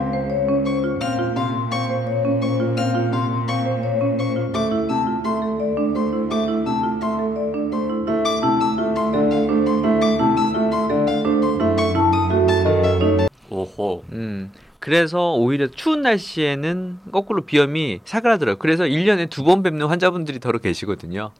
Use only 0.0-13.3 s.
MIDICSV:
0, 0, Header, 1, 6, 480
1, 0, Start_track
1, 0, Tempo, 352941
1, 1379, Time_signature, 5, 2, 24, 8
1, 18058, End_track
2, 0, Start_track
2, 0, Title_t, "Violin"
2, 0, Program_c, 0, 40
2, 893, Note_on_c, 0, 85, 67
2, 1075, Note_off_c, 0, 85, 0
2, 1372, Note_on_c, 0, 89, 83
2, 1555, Note_off_c, 0, 89, 0
2, 1851, Note_on_c, 0, 77, 66
2, 2033, Note_off_c, 0, 77, 0
2, 2332, Note_on_c, 0, 85, 90
2, 2515, Note_off_c, 0, 85, 0
2, 3289, Note_on_c, 0, 85, 69
2, 3473, Note_off_c, 0, 85, 0
2, 3770, Note_on_c, 0, 89, 87
2, 3953, Note_off_c, 0, 89, 0
2, 4253, Note_on_c, 0, 77, 67
2, 4435, Note_off_c, 0, 77, 0
2, 4734, Note_on_c, 0, 85, 80
2, 4915, Note_off_c, 0, 85, 0
2, 5696, Note_on_c, 0, 85, 62
2, 5877, Note_off_c, 0, 85, 0
2, 6175, Note_on_c, 0, 86, 80
2, 6357, Note_off_c, 0, 86, 0
2, 6652, Note_on_c, 0, 88, 59
2, 6835, Note_off_c, 0, 88, 0
2, 7132, Note_on_c, 0, 84, 75
2, 7314, Note_off_c, 0, 84, 0
2, 8097, Note_on_c, 0, 84, 58
2, 8277, Note_off_c, 0, 84, 0
2, 8579, Note_on_c, 0, 86, 78
2, 8759, Note_off_c, 0, 86, 0
2, 9060, Note_on_c, 0, 88, 56
2, 9240, Note_off_c, 0, 88, 0
2, 9534, Note_on_c, 0, 84, 72
2, 9716, Note_off_c, 0, 84, 0
2, 10499, Note_on_c, 0, 84, 56
2, 10679, Note_off_c, 0, 84, 0
2, 11222, Note_on_c, 0, 86, 98
2, 11401, Note_off_c, 0, 86, 0
2, 11704, Note_on_c, 0, 88, 74
2, 11882, Note_off_c, 0, 88, 0
2, 12181, Note_on_c, 0, 84, 83
2, 12360, Note_off_c, 0, 84, 0
2, 12660, Note_on_c, 0, 77, 68
2, 12839, Note_off_c, 0, 77, 0
2, 13141, Note_on_c, 0, 84, 68
2, 13320, Note_off_c, 0, 84, 0
2, 13620, Note_on_c, 0, 86, 91
2, 13799, Note_off_c, 0, 86, 0
2, 14100, Note_on_c, 0, 88, 78
2, 14280, Note_off_c, 0, 88, 0
2, 14574, Note_on_c, 0, 84, 83
2, 14755, Note_off_c, 0, 84, 0
2, 15057, Note_on_c, 0, 77, 74
2, 15238, Note_off_c, 0, 77, 0
2, 15535, Note_on_c, 0, 84, 71
2, 15716, Note_off_c, 0, 84, 0
2, 16017, Note_on_c, 0, 85, 94
2, 16198, Note_off_c, 0, 85, 0
2, 16493, Note_on_c, 0, 87, 80
2, 16675, Note_off_c, 0, 87, 0
2, 16975, Note_on_c, 0, 81, 99
2, 17156, Note_off_c, 0, 81, 0
2, 17453, Note_on_c, 0, 76, 75
2, 17635, Note_off_c, 0, 76, 0
2, 17933, Note_on_c, 0, 81, 74
2, 18058, Note_off_c, 0, 81, 0
2, 18058, End_track
3, 0, Start_track
3, 0, Title_t, "Vibraphone"
3, 0, Program_c, 1, 11
3, 0, Note_on_c, 1, 77, 64
3, 250, Note_off_c, 1, 77, 0
3, 404, Note_on_c, 1, 73, 83
3, 725, Note_off_c, 1, 73, 0
3, 884, Note_on_c, 1, 72, 66
3, 1206, Note_off_c, 1, 72, 0
3, 1374, Note_on_c, 1, 77, 73
3, 1689, Note_off_c, 1, 77, 0
3, 1860, Note_on_c, 1, 84, 67
3, 2171, Note_off_c, 1, 84, 0
3, 2322, Note_on_c, 1, 77, 63
3, 2645, Note_off_c, 1, 77, 0
3, 2813, Note_on_c, 1, 73, 76
3, 3129, Note_off_c, 1, 73, 0
3, 3300, Note_on_c, 1, 72, 67
3, 3611, Note_off_c, 1, 72, 0
3, 3776, Note_on_c, 1, 77, 79
3, 4090, Note_off_c, 1, 77, 0
3, 4255, Note_on_c, 1, 84, 67
3, 4569, Note_off_c, 1, 84, 0
3, 4743, Note_on_c, 1, 77, 65
3, 5052, Note_off_c, 1, 77, 0
3, 5214, Note_on_c, 1, 73, 78
3, 5529, Note_off_c, 1, 73, 0
3, 5698, Note_on_c, 1, 72, 64
3, 6010, Note_off_c, 1, 72, 0
3, 6183, Note_on_c, 1, 76, 72
3, 6492, Note_off_c, 1, 76, 0
3, 6658, Note_on_c, 1, 81, 60
3, 6970, Note_off_c, 1, 81, 0
3, 7142, Note_on_c, 1, 76, 56
3, 7452, Note_off_c, 1, 76, 0
3, 7612, Note_on_c, 1, 74, 75
3, 7928, Note_off_c, 1, 74, 0
3, 8089, Note_on_c, 1, 72, 56
3, 8407, Note_off_c, 1, 72, 0
3, 8572, Note_on_c, 1, 76, 68
3, 8888, Note_off_c, 1, 76, 0
3, 9059, Note_on_c, 1, 81, 59
3, 9371, Note_off_c, 1, 81, 0
3, 9544, Note_on_c, 1, 76, 59
3, 9852, Note_off_c, 1, 76, 0
3, 10008, Note_on_c, 1, 74, 65
3, 10327, Note_off_c, 1, 74, 0
3, 10498, Note_on_c, 1, 72, 57
3, 10810, Note_off_c, 1, 72, 0
3, 10985, Note_on_c, 1, 76, 81
3, 11293, Note_off_c, 1, 76, 0
3, 11452, Note_on_c, 1, 81, 72
3, 11768, Note_off_c, 1, 81, 0
3, 11941, Note_on_c, 1, 76, 70
3, 12251, Note_off_c, 1, 76, 0
3, 12415, Note_on_c, 1, 74, 86
3, 12729, Note_off_c, 1, 74, 0
3, 12904, Note_on_c, 1, 72, 72
3, 13212, Note_off_c, 1, 72, 0
3, 13376, Note_on_c, 1, 76, 82
3, 13690, Note_off_c, 1, 76, 0
3, 13864, Note_on_c, 1, 81, 76
3, 14172, Note_off_c, 1, 81, 0
3, 14340, Note_on_c, 1, 76, 69
3, 14651, Note_off_c, 1, 76, 0
3, 14827, Note_on_c, 1, 74, 86
3, 15133, Note_off_c, 1, 74, 0
3, 15299, Note_on_c, 1, 72, 75
3, 15611, Note_off_c, 1, 72, 0
3, 15786, Note_on_c, 1, 76, 88
3, 16093, Note_off_c, 1, 76, 0
3, 16262, Note_on_c, 1, 81, 78
3, 16572, Note_off_c, 1, 81, 0
3, 16724, Note_on_c, 1, 76, 72
3, 17046, Note_off_c, 1, 76, 0
3, 17199, Note_on_c, 1, 75, 96
3, 17524, Note_off_c, 1, 75, 0
3, 17683, Note_on_c, 1, 73, 77
3, 18005, Note_off_c, 1, 73, 0
3, 18058, End_track
4, 0, Start_track
4, 0, Title_t, "Marimba"
4, 0, Program_c, 2, 12
4, 181, Note_on_c, 2, 72, 68
4, 492, Note_off_c, 2, 72, 0
4, 660, Note_on_c, 2, 61, 73
4, 971, Note_off_c, 2, 61, 0
4, 1140, Note_on_c, 2, 65, 63
4, 1451, Note_off_c, 2, 65, 0
4, 1615, Note_on_c, 2, 65, 81
4, 1929, Note_off_c, 2, 65, 0
4, 2579, Note_on_c, 2, 72, 72
4, 2891, Note_off_c, 2, 72, 0
4, 3058, Note_on_c, 2, 61, 75
4, 3370, Note_off_c, 2, 61, 0
4, 3536, Note_on_c, 2, 65, 62
4, 3849, Note_off_c, 2, 65, 0
4, 4010, Note_on_c, 2, 65, 81
4, 4327, Note_off_c, 2, 65, 0
4, 4971, Note_on_c, 2, 72, 70
4, 5288, Note_off_c, 2, 72, 0
4, 5453, Note_on_c, 2, 61, 71
4, 5769, Note_off_c, 2, 61, 0
4, 5932, Note_on_c, 2, 65, 59
4, 6248, Note_off_c, 2, 65, 0
4, 6412, Note_on_c, 2, 64, 74
4, 6728, Note_off_c, 2, 64, 0
4, 6894, Note_on_c, 2, 65, 57
4, 7209, Note_off_c, 2, 65, 0
4, 7371, Note_on_c, 2, 69, 66
4, 7688, Note_off_c, 2, 69, 0
4, 7850, Note_on_c, 2, 62, 70
4, 8167, Note_off_c, 2, 62, 0
4, 8332, Note_on_c, 2, 64, 52
4, 8648, Note_off_c, 2, 64, 0
4, 8816, Note_on_c, 2, 64, 73
4, 9130, Note_off_c, 2, 64, 0
4, 9294, Note_on_c, 2, 65, 56
4, 9609, Note_off_c, 2, 65, 0
4, 9778, Note_on_c, 2, 69, 57
4, 10090, Note_off_c, 2, 69, 0
4, 10255, Note_on_c, 2, 62, 64
4, 10569, Note_off_c, 2, 62, 0
4, 10738, Note_on_c, 2, 64, 56
4, 10961, Note_off_c, 2, 64, 0
4, 10977, Note_on_c, 2, 64, 69
4, 11290, Note_off_c, 2, 64, 0
4, 11463, Note_on_c, 2, 64, 93
4, 11772, Note_off_c, 2, 64, 0
4, 11943, Note_on_c, 2, 65, 72
4, 12252, Note_off_c, 2, 65, 0
4, 12427, Note_on_c, 2, 69, 78
4, 12734, Note_off_c, 2, 69, 0
4, 12906, Note_on_c, 2, 62, 93
4, 13213, Note_off_c, 2, 62, 0
4, 13381, Note_on_c, 2, 64, 65
4, 13691, Note_off_c, 2, 64, 0
4, 13863, Note_on_c, 2, 64, 92
4, 14172, Note_off_c, 2, 64, 0
4, 14342, Note_on_c, 2, 65, 68
4, 14652, Note_off_c, 2, 65, 0
4, 14819, Note_on_c, 2, 69, 71
4, 15131, Note_off_c, 2, 69, 0
4, 15298, Note_on_c, 2, 62, 93
4, 15610, Note_off_c, 2, 62, 0
4, 15773, Note_on_c, 2, 64, 73
4, 16089, Note_off_c, 2, 64, 0
4, 16252, Note_on_c, 2, 64, 100
4, 16568, Note_off_c, 2, 64, 0
4, 16734, Note_on_c, 2, 66, 78
4, 17049, Note_off_c, 2, 66, 0
4, 17215, Note_on_c, 2, 69, 78
4, 17529, Note_off_c, 2, 69, 0
4, 17693, Note_on_c, 2, 63, 97
4, 18009, Note_off_c, 2, 63, 0
4, 18058, End_track
5, 0, Start_track
5, 0, Title_t, "Grand piano"
5, 0, Program_c, 3, 0
5, 0, Note_on_c, 3, 60, 64
5, 253, Note_off_c, 3, 60, 0
5, 1373, Note_on_c, 3, 60, 81
5, 1689, Note_off_c, 3, 60, 0
5, 1850, Note_on_c, 3, 48, 67
5, 2168, Note_off_c, 3, 48, 0
5, 2336, Note_on_c, 3, 60, 70
5, 2650, Note_off_c, 3, 60, 0
5, 3775, Note_on_c, 3, 60, 77
5, 4089, Note_off_c, 3, 60, 0
5, 4250, Note_on_c, 3, 48, 62
5, 4567, Note_off_c, 3, 48, 0
5, 4733, Note_on_c, 3, 60, 66
5, 5049, Note_off_c, 3, 60, 0
5, 6176, Note_on_c, 3, 57, 78
5, 6490, Note_off_c, 3, 57, 0
5, 6664, Note_on_c, 3, 48, 64
5, 6973, Note_off_c, 3, 48, 0
5, 7137, Note_on_c, 3, 57, 59
5, 7450, Note_off_c, 3, 57, 0
5, 8096, Note_on_c, 3, 57, 58
5, 8410, Note_off_c, 3, 57, 0
5, 8578, Note_on_c, 3, 57, 74
5, 8890, Note_off_c, 3, 57, 0
5, 9060, Note_on_c, 3, 48, 59
5, 9371, Note_off_c, 3, 48, 0
5, 9542, Note_on_c, 3, 57, 54
5, 9852, Note_off_c, 3, 57, 0
5, 10501, Note_on_c, 3, 57, 58
5, 10811, Note_off_c, 3, 57, 0
5, 10986, Note_on_c, 3, 57, 85
5, 11293, Note_off_c, 3, 57, 0
5, 11461, Note_on_c, 3, 48, 75
5, 11771, Note_off_c, 3, 48, 0
5, 11948, Note_on_c, 3, 57, 69
5, 12254, Note_off_c, 3, 57, 0
5, 12433, Note_on_c, 3, 50, 90
5, 12735, Note_off_c, 3, 50, 0
5, 12916, Note_on_c, 3, 57, 74
5, 13217, Note_off_c, 3, 57, 0
5, 13384, Note_on_c, 3, 57, 89
5, 13692, Note_off_c, 3, 57, 0
5, 13874, Note_on_c, 3, 48, 75
5, 14176, Note_off_c, 3, 48, 0
5, 14349, Note_on_c, 3, 57, 76
5, 14654, Note_off_c, 3, 57, 0
5, 14821, Note_on_c, 3, 50, 86
5, 15131, Note_off_c, 3, 50, 0
5, 15300, Note_on_c, 3, 57, 76
5, 15611, Note_off_c, 3, 57, 0
5, 15772, Note_on_c, 3, 57, 89
5, 16088, Note_off_c, 3, 57, 0
5, 16253, Note_on_c, 3, 49, 74
5, 16569, Note_off_c, 3, 49, 0
5, 16737, Note_on_c, 3, 57, 74
5, 17050, Note_off_c, 3, 57, 0
5, 17214, Note_on_c, 3, 51, 92
5, 17529, Note_off_c, 3, 51, 0
5, 17701, Note_on_c, 3, 57, 82
5, 18011, Note_off_c, 3, 57, 0
5, 18058, End_track
6, 0, Start_track
6, 0, Title_t, "Cello"
6, 0, Program_c, 4, 42
6, 0, Note_on_c, 4, 37, 75
6, 1227, Note_off_c, 4, 37, 0
6, 1370, Note_on_c, 4, 46, 71
6, 6024, Note_off_c, 4, 46, 0
6, 6175, Note_on_c, 4, 38, 65
6, 10826, Note_off_c, 4, 38, 0
6, 10983, Note_on_c, 4, 38, 76
6, 15630, Note_off_c, 4, 38, 0
6, 15782, Note_on_c, 4, 42, 78
6, 18058, Note_off_c, 4, 42, 0
6, 18058, End_track
0, 0, End_of_file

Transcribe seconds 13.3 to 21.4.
오호. 음. 그래서 오히려 추운 날씨에는 거꾸로 비염이 사그라들어요. 그래서 1년에 두 번 뵙는 환자분들이 더러 계시거든요.